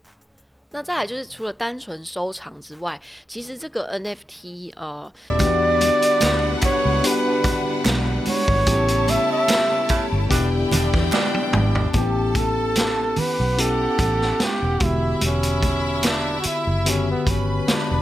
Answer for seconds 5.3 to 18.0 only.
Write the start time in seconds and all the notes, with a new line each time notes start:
Already playing: D#1 B3 C#4 E4 F#4 G4 D5
5.39 E2 D3 G3 B3 D4 F#4 G4 B4 F#5, kick, closed hi-hat, muted conga
5.81 closed hi-hat, muted conga
6.02 closed hi-hat
6.21 D2, snare, clap, closed hi-hat, high conga
6.61 kick, clap, closed hi-hat, muted conga
6.65 C#5
6.85 C#2
7.03 B3 D4 F#4 G4 B4, closed hi-hat
7.44 kick, closed hi-hat, muted conga
7.85 B1, snare, clap, closed hi-hat, high conga
8.25 open hi-hat, high conga
8.29 C#5
8.48 G#1, kick
8.66 A1 C#3 A3 B3 C#4 E4 G4 C#5 A5, kick, closed hi-hat, muted conga
8.88 closed hi-hat
9.08 E5, closed hi-hat, muted conga
9.32 E5
9.48 snare, clap, closed hi-hat, high conga
9.89 C#3 A3 E4, muted fingered electric bass stroke, kick, closed hi-hat
10.12 G1
10.29 E1 B2 D3 G3 B3 D4 E4 G4 D5 G5, kick, closed hi-hat
10.72 E1 B2 G3 D4, closed hi-hat, muted conga, low conga
10.94 E2, kick, snare
11.12 B2 G3 D4, snare, clap, high conga
11.34 high tom
11.53 G#1, mid tom, high conga
11.75 floor tom
11.93 A1 B3 C4 E4 G4 A4 A5, kick, closed hi-hat, muted conga
12.01 C#4
12.35 A4, kick, closed hi-hat, muted conga
12.75 snare, closed hi-hat, high conga
13.16 G4 B4 F#5, muted fingered electric bass stroke, open hi-hat, muted conga, low conga
13.40 B1
13.57 B3 C#4 E4 G4 A4, closed hi-hat
13.99 A1, kick, closed hi-hat, muted conga
14.21 snare
14.40 G4, snare, closed hi-hat, high conga
14.62 E1
14.80 E1 D3 B3 E4 F#4 G4 E5, kick, closed hi-hat, high conga
14.84 E4
15.21 E1, closed hi-hat, muted conga
15.26 C#4
15.43 closed hi-hat
15.63 kick, closed hi-hat, muted conga
16.03 snare, closed hi-hat, high conga
16.07 D4
16.40 F#4, closed hi-hat
16.45 E4, muted fingered electric bass stroke
16.67 F#1
16.85 D3 B3 C#4 F#4 G4, closed hi-hat
17.11 B3
17.27 G1 C#4 B4 B5, kick, closed hi-hat, muted conga, low conga
17.68 D4, snare, closed hi-hat, high conga
17.91 E1